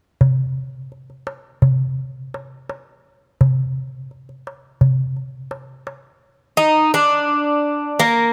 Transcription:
0.21 darbuka dum
0.92 darbuka ka
1.10 darbuka ka
1.27 darbuka tek
1.62 darbuka dum
2.34 darbuka tek
2.69 darbuka tek
3.41 darbuka dum
4.11 darbuka ka
4.29 darbuka ka
4.47 darbuka tek
4.81 darbuka dum
5.16 darbuka ka
5.51 darbuka tek
5.87 darbuka tek
6.57 D#4
6.94 D4
7.99 A#3

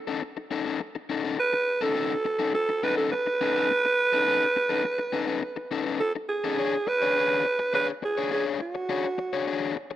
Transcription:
0.07 C#4 D#4 A4
0.22 muted overdriven electric guitar stroke
0.37 muted overdriven electric guitar stroke
0.51 C#4 D#4 A4
0.66 C#4 D#4 A4
0.80 muted overdriven electric guitar stroke
0.95 muted overdriven electric guitar stroke
1.09 C#4 D#4 A4
1.24 C#4 D#4 A4
1.38 B4, muted overdriven electric guitar stroke
1.53 muted overdriven electric guitar stroke
1.81 C#4 D#4 A4
1.95 C#4 D#4 A4
2.25 muted overdriven electric guitar stroke
2.39 C#4 D#4 A4
2.54 A4, muted overdriven electric guitar stroke
2.69 muted overdriven electric guitar stroke
2.83 C#4 D#4 A4 B4
2.97 C#4 D#4 A4
3.12 B4, muted overdriven electric guitar stroke
3.26 muted overdriven electric guitar stroke
3.41 C#4 D#4 A4
3.56 C#4 D#4 A4
3.71 muted overdriven electric guitar stroke
3.85 muted overdriven electric guitar stroke
4.13 C#4 D#4 A4
4.28 C#4 D#4 A4
4.56 muted overdriven electric guitar stroke
4.69 C#4 D#4 A4
4.84 muted overdriven electric guitar stroke
4.99 muted overdriven electric guitar stroke
5.13 C#4 D#4 A4
5.27 C#4 D#4 A4
5.42 muted overdriven electric guitar stroke
5.56 muted overdriven electric guitar stroke
5.71 C#4 D#4 A4
5.86 C#4 D#4 A4
6.00 A4, muted overdriven electric guitar stroke
6.16 muted overdriven electric guitar stroke
6.29 G#4
6.44 C#4 D#4 A4
6.58 D4 G#4 C#5
6.87 B4, muted overdriven electric guitar stroke
7.02 D4 G#4 C#5
7.16 D4 G#4 C#5
7.45 muted overdriven electric guitar stroke
7.59 muted overdriven electric guitar stroke
7.74 D4 G#4 B4 C#5
8.02 G#4, muted overdriven electric guitar stroke
8.17 D4 G#4 C#5
8.31 D4 G#4 C#5
8.60 F#4, muted overdriven electric guitar stroke
8.75 muted overdriven electric guitar stroke
8.89 D4 G#4 C#5
9.18 muted overdriven electric guitar stroke
9.33 D4 G#4 C#5
9.47 D4 G#4 C#5
9.76 muted overdriven electric guitar stroke
9.91 muted overdriven electric guitar stroke

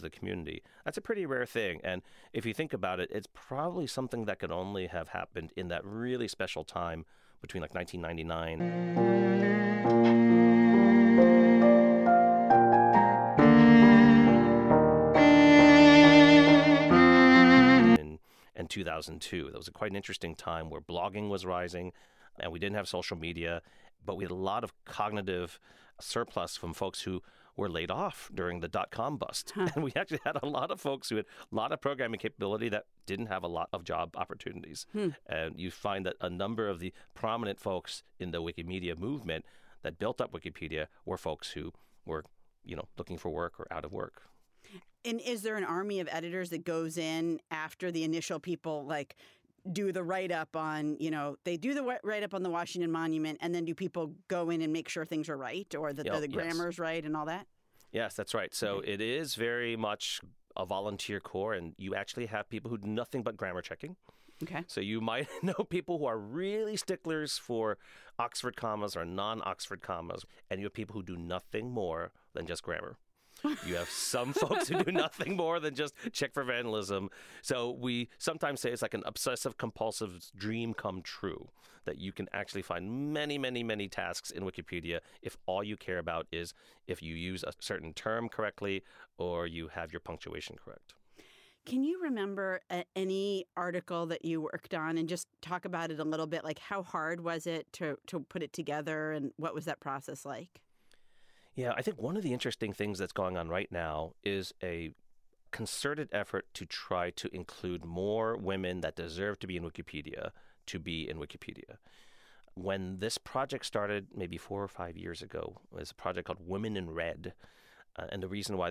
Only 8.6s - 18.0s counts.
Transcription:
Already playing: A#2 F3
8.96 A#2 G3
9.43 G#3
9.85 A#2 A#3
10.29 F3
10.73 G3
11.18 F3 C5
11.62 D5
12.06 F5
12.50 A#2 G5
12.72 G#5
12.94 G#3 A#5
13.37 D#2 D3 A#3
13.82 G3
14.04 D2
14.27 A#2
14.70 D#2 D#3
15.15 D#3 D4
15.58 D#2 D#3
16.03 D#3
16.47 D#3
16.90 F2 F3 C4
17.35 F3
17.56 C2
17.80 F3 A#3

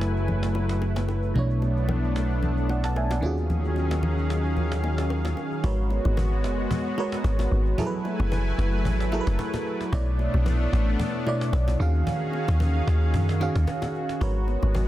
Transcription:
Already playing: F#1 F#3 A3 E4 G#4 A4 B4 G#5
0.01 cajon slap
0.16 cajon slap
0.28 cajon slap, low conga
0.43 cajon slap
0.55 cajon slap, low bongo
0.69 cajon slap
0.82 cajon slap, high bongo
0.96 cajon slap, low bongo
1.09 cajon slap, high bongo
1.23 cajon slap
1.34 B1 B2 A3 B3 D4 E4, cajon slap, low conga
1.39 C#5
1.50 cajon slap
1.62 cajon slap, low bongo
1.77 cajon slap
1.89 cajon slap, high bongo, low conga
2.03 cajon slap
2.16 cajon slap
2.31 cajon slap
2.42 cajon slap, low conga
2.57 cajon slap
2.69 D5 F#5, cajon slap, low bongo
2.84 F#5 A5, cajon slap
2.96 E5 G#5, cajon slap, high bongo
3.11 D5 F#5, cajon slap, low bongo
3.21 D#2 D#3 F#3 C#4 F4 F#4 G#4 F5, cajon slap, high bongo
3.26 G#4
3.37 cajon slap
3.50 cajon slap, low conga
3.64 cajon slap
3.76 cajon slap, low bongo
3.91 cajon slap, low bongo
4.03 high bongo, low conga
4.18 cajon slap
4.30 cajon slap
4.45 cajon slap
4.57 cajon slap, low conga
4.72 cajon slap
4.84 cajon slap, low bongo
4.98 cajon slap, high bongo
5.10 cajon slap, high bongo
5.25 cajon slap, low bongo
5.37 cajon slap, high bongo
5.51 cajon slap
5.64 G#1 G#3 B3 F#4 A#4 B4 C#5, cajon bass, low conga
5.78 cajon slap
5.91 cajon slap, low bongo
6.05 G#1, cajon slap, low bongo
6.17 cajon bass, high bongo, low conga
6.32 cajon slap
6.44 F#1, cajon slap
6.59 cajon slap
6.71 cajon bass, low conga
6.85 cajon slap
6.98 G#3 F#4 A#4 B4 C#5, cajon slap, low bongo
7.12 cajon slap
7.24 G#1, cajon bass, cajon slap, high bongo
7.39 cajon bass, cajon slap, low bongo
7.52 G#1, cajon slap
7.66 cajon slap
7.78 F#3 A3 E4 G#4 A4 A#4 B4 G#5, cajon bass, low conga
7.87 B4
7.93 cajon slap
8.05 cajon slap, low bongo
8.20 F#1, cajon slap, low bongo
8.32 cajon bass, high bongo, low conga
8.47 cajon slap
8.58 F#1, cajon slap
8.74 cajon slap
8.85 G#1, cajon bass, low conga
9.00 cajon slap
9.12 F#3 E4 G#4 A4 A#4, cajon slap, low bongo
9.21 B4
9.27 F#1, cajon slap
9.39 cajon bass, cajon slap, high bongo
9.54 cajon bass, cajon slap, low bongo
9.66 cajon slap
9.81 cajon slap
9.92 B1 B2 A3 B3 D4 E4 C#5 D5, cajon bass, low conga
10.07 cajon slap
10.19 cajon slap, low bongo
10.34 B1, cajon slap, low bongo
10.46 cajon bass, high bongo, low conga
10.61 cajon slap
10.73 A1, cajon slap
10.88 cajon slap
10.99 cajon bass, low conga
11.14 cajon slap
11.26 B2 A3 E4 C#5 D5, cajon slap, low bongo
11.41 cajon slap
11.53 B1, cajon bass, cajon slap, high bongo
11.68 cajon bass, cajon slap, low bongo
11.79 D#2 D#3 C#4 F#4 G#4 F5
11.94 cajon slap
12.07 cajon bass, low conga
12.22 cajon slap
12.33 cajon slap, low bongo
12.48 D#2, cajon slap, low bongo
12.60 cajon bass, high bongo, low conga
12.75 cajon slap
12.87 D#2, cajon slap
13.03 cajon slap
13.14 F#2, cajon bass, low conga
13.29 cajon slap
13.40 D#3 C#4 F#4 G#4 F5, cajon slap, low bongo
13.55 D#2, cajon slap
13.67 cajon bass, cajon slap, high bongo
13.82 cajon bass, cajon slap, low bongo
13.95 cajon slap
14.09 cajon slap
14.21 G#1 G#3 B3 F#4 A#4 B4 C#5, cajon bass, low conga
14.36 cajon slap
14.48 cajon slap, low bongo
14.63 G#1, cajon slap, low bongo
14.75 cajon bass, high bongo, low conga

